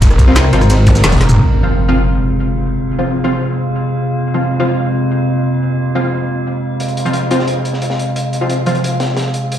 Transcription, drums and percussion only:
0.02 kick loud
0.02 closed hi-hat loud
0.02 closed hi-hat medium
0.02 ride bell medium
0.02 shaker medium
0.10 cross-stick medium
0.10 closed hi-hat soft
0.19 kick loud
0.19 closed hi-hat medium
0.19 shaker soft
0.36 snare loud
0.36 closed hi-hat loud
0.36 closed hi-hat medium
0.36 ride bell medium
0.36 shaker medium
0.44 cross-stick medium
0.53 closed hi-hat medium
0.61 cross-stick medium
0.61 closed hi-hat soft
0.61 shaker soft
0.70 snare loud
0.70 closed hi-hat loud
0.70 closed hi-hat medium
0.70 ride bell medium
0.70 shaker medium
0.87 kick loud
0.87 closed hi-hat medium
0.87 high tom medium
0.87 shaker soft
0.95 snare loud
0.95 closed hi-hat soft
0.95 closed hi-hat medium
0.95 shaker medium
1.03 snare loud
1.03 snare medium
1.03 closed hi-hat medium
1.03 closed hi-hat loud
1.03 mid tom medium
1.03 ride bell medium
1.03 shaker medium
1.08 snare medium
1.08 closed hi-hat medium
1.12 kick medium
1.12 snare medium
1.12 closed hi-hat medium
1.12 closed hi-hat soft
1.12 mid tom medium
1.12 shaker soft
1.15 snare medium
1.15 closed hi-hat medium
1.21 snare soft
1.21 closed hi-hat medium
1.29 mid tom medium
1.29 shaker medium
6.80 closed hi-hat medium
6.88 closed hi-hat soft
6.97 closed hi-hat medium
7.06 closed hi-hat soft
7.13 closed hi-hat medium
7.31 closed hi-hat medium
7.39 snare soft
7.48 closed hi-hat medium
7.65 closed hi-hat medium
7.73 snare soft
7.82 closed hi-hat medium
7.90 snare soft
7.99 closed hi-hat medium
8.16 closed hi-hat medium
8.33 closed hi-hat medium
8.50 closed hi-hat medium
8.66 closed hi-hat medium
8.75 closed hi-hat soft
8.84 closed hi-hat medium
9.00 snare loud
9.00 closed hi-hat medium
9.17 snare loud
9.17 closed hi-hat medium
9.34 closed hi-hat medium
9.52 closed hi-hat medium

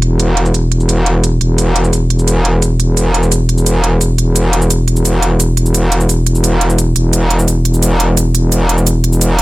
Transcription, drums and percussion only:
0.02 closed hi-hat medium
0.20 closed hi-hat medium
0.20 cabasa medium
0.37 closed hi-hat medium
0.46 cabasa soft
0.54 closed hi-hat medium
0.54 cabasa medium
0.72 closed hi-hat medium
0.80 cabasa soft
0.89 closed hi-hat medium
0.89 cabasa medium
1.06 closed hi-hat medium
1.24 closed hi-hat medium
1.24 cabasa soft
1.41 closed hi-hat medium
1.58 closed hi-hat medium
1.58 cabasa medium
1.76 closed hi-hat medium
1.84 cabasa soft
1.93 closed hi-hat medium
1.93 cabasa medium
2.10 closed hi-hat medium
2.19 cabasa soft
2.28 closed hi-hat medium
2.28 cabasa medium
2.45 closed hi-hat medium
2.62 closed hi-hat medium
2.62 cabasa medium
2.80 closed hi-hat medium
2.97 closed hi-hat medium
2.97 cabasa medium
3.14 closed hi-hat medium
3.23 cabasa soft
3.32 closed hi-hat medium
3.32 cabasa medium
3.49 closed hi-hat medium
3.58 cabasa soft
3.66 closed hi-hat medium
3.66 cabasa medium
3.84 closed hi-hat medium
4.01 closed hi-hat medium
4.01 cabasa medium
4.18 closed hi-hat medium
4.36 closed hi-hat medium
4.36 cabasa medium
4.53 closed hi-hat medium
4.62 cabasa soft
4.70 closed hi-hat medium
4.70 cabasa medium
4.88 closed hi-hat medium
4.96 cabasa soft
5.05 closed hi-hat medium
5.05 cabasa medium
5.22 closed hi-hat medium
5.40 closed hi-hat medium
5.40 cabasa medium
5.57 closed hi-hat medium
5.66 cabasa soft
5.75 closed hi-hat medium
5.75 cabasa medium
5.92 closed hi-hat medium
6.00 cabasa soft
6.09 closed hi-hat medium
6.09 cabasa medium
6.26 closed hi-hat medium
6.35 cabasa soft
6.44 closed hi-hat medium
6.44 cabasa medium
6.61 closed hi-hat medium
6.70 cabasa soft
6.78 closed hi-hat medium
6.78 cabasa medium
6.96 closed hi-hat medium
7.13 closed hi-hat medium
7.13 cabasa medium
7.30 closed hi-hat medium
7.39 cabasa soft
7.48 closed hi-hat medium
7.48 cabasa medium
7.65 closed hi-hat medium
7.74 cabasa soft
7.83 closed hi-hat medium
7.83 cabasa medium
8.00 closed hi-hat medium
8.17 closed hi-hat medium
8.17 cabasa medium
8.35 closed hi-hat medium
8.52 closed hi-hat medium
8.52 cabasa medium
8.69 closed hi-hat medium
8.78 cabasa soft
8.87 closed hi-hat medium
8.87 cabasa medium
9.04 closed hi-hat medium
9.13 cabasa soft
9.21 closed hi-hat medium
9.21 cabasa medium

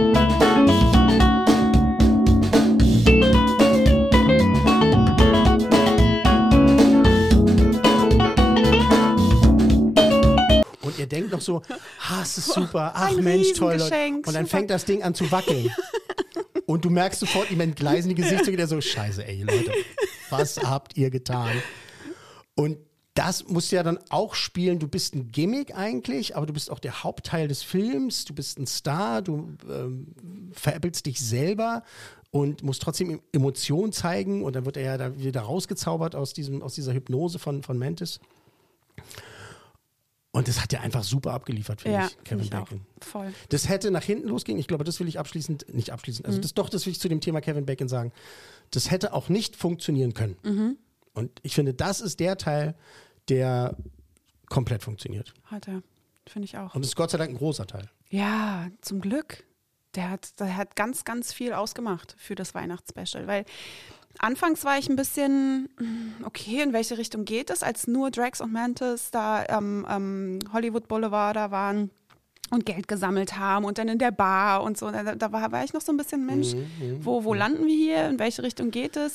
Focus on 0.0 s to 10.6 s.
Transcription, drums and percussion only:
0.14 closed hi-hat medium
0.29 snare soft
0.40 snare loud
0.40 closed hi-hat loud
0.67 open hi-hat medium
0.81 kick medium
0.93 kick loud
0.93 closed hi-hat loud
1.08 snare soft
1.20 kick loud
1.20 closed hi-hat medium
1.47 snare loud
1.47 closed hi-hat medium
1.74 kick loud
1.74 closed hi-hat medium
2.00 kick medium
2.00 snare soft
2.00 closed hi-hat medium
2.26 kick loud
2.26 closed hi-hat medium
2.42 snare soft
2.53 snare loud
2.53 closed hi-hat medium
2.80 kick medium
2.80 open hi-hat medium
3.06 kick loud
3.06 closed hi-hat medium
3.21 snare soft
3.33 kick loud
3.33 closed hi-hat medium
3.47 closed hi-hat medium
3.59 snare loud
3.59 closed hi-hat medium
3.73 closed hi-hat medium
3.86 kick loud
3.86 closed hi-hat medium
4.12 kick loud
4.12 snare soft
4.12 closed hi-hat medium
4.39 closed hi-hat medium
4.54 snare soft
4.66 snare medium
4.92 mid tom medium
5.07 floor tom medium
5.18 kick loud
5.18 closed hi-hat medium
5.33 snare soft
5.45 kick loud
5.45 closed hi-hat medium
5.59 closed hi-hat medium
5.71 snare loud
5.71 closed hi-hat medium
5.86 closed hi-hat medium
5.98 kick medium
5.98 closed hi-hat medium
6.25 kick medium
6.25 snare soft
6.25 closed hi-hat medium
6.51 kick medium
6.51 closed hi-hat medium
6.66 snare soft
6.78 snare loud
6.78 closed hi-hat loud
7.05 kick medium
7.05 open hi-hat medium
7.31 kick loud
7.31 closed hi-hat loud
7.46 snare soft
7.58 kick loud
7.58 closed hi-hat medium
7.72 closed hi-hat medium
7.84 snare loud
7.84 closed hi-hat medium
7.98 closed hi-hat medium
8.11 kick medium
8.11 closed hi-hat medium
8.37 kick medium
8.37 snare soft
8.37 closed hi-hat medium
8.64 closed hi-hat medium
8.79 snare soft
8.91 snare loud
8.91 closed hi-hat loud
9.17 open hi-hat medium
9.31 kick medium
9.43 kick loud
9.43 closed hi-hat loud
9.58 snare soft
9.70 kick loud
9.70 closed hi-hat medium
9.96 snare loud
9.96 closed hi-hat medium
10.11 closed hi-hat medium
10.23 kick loud
10.23 closed hi-hat medium
10.49 kick medium
10.49 closed hi-hat medium

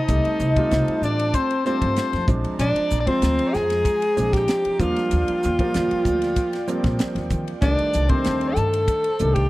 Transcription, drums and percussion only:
0.08 kick medium
0.08 hi-hat pedal medium
0.08 ride medium
0.25 ride medium
0.40 hi-hat pedal medium
0.56 kick medium
0.56 ride soft
0.71 snare medium
0.71 hi-hat pedal medium
0.71 ride medium
0.88 ride medium
1.03 hi-hat pedal medium
1.19 ride medium
1.34 kick medium
1.34 hi-hat pedal medium
1.34 ride medium
1.51 ride medium
1.66 hi-hat pedal medium
1.82 kick medium
1.82 ride medium
1.96 snare loud
1.96 hi-hat pedal medium
1.96 ride medium
2.13 snare soft
2.13 ride medium
2.28 kick medium
2.28 hi-hat pedal medium
2.44 ride medium
2.59 hi-hat pedal medium
2.59 ride medium
2.76 ride medium
2.90 hi-hat pedal medium
3.07 kick medium
3.07 ride medium
3.22 snare medium
3.22 hi-hat pedal medium
3.22 ride medium
3.39 ride medium
3.54 snare soft
3.54 hi-hat pedal medium
3.70 snare soft
3.70 ride medium
3.85 kick medium
3.85 hi-hat pedal medium
3.85 ride medium
4.02 ride medium
4.17 hi-hat pedal medium
4.33 kick medium
4.33 snare soft
4.33 ride medium
4.48 snare medium
4.48 hi-hat pedal medium
4.48 ride medium
4.65 ride medium
4.80 kick medium
4.80 hi-hat pedal medium
4.96 snare soft
4.96 ride medium
5.11 hi-hat pedal medium
5.11 ride medium
5.28 ride medium
5.43 hi-hat pedal medium
5.59 kick medium
5.59 ride medium
5.74 snare medium
5.74 hi-hat pedal medium
5.74 ride medium
5.91 ride medium
6.05 kick medium
6.05 hi-hat pedal medium
6.22 snare soft
6.22 ride medium
6.36 kick medium
6.36 hi-hat pedal medium
6.36 ride medium
6.53 snare soft
6.53 ride medium
6.68 hi-hat pedal medium
6.84 kick medium
6.84 snare soft
6.84 ride medium
6.99 snare loud
6.99 hi-hat pedal medium
6.99 ride medium
7.16 snare soft
7.16 ride medium
7.30 kick medium
7.30 hi-hat pedal medium
7.48 ride soft
7.62 kick loud
7.62 hi-hat pedal medium
7.62 ride medium
7.79 ride medium
7.93 hi-hat pedal medium
8.09 kick medium
8.09 ride medium
8.24 snare medium
8.24 hi-hat pedal medium
8.24 ride medium
8.41 ride medium
8.56 hi-hat pedal medium
8.73 ride medium
8.88 kick medium
8.88 hi-hat pedal medium
8.88 ride medium
9.04 ride medium
9.19 hi-hat pedal medium
9.36 kick medium
9.36 ride medium

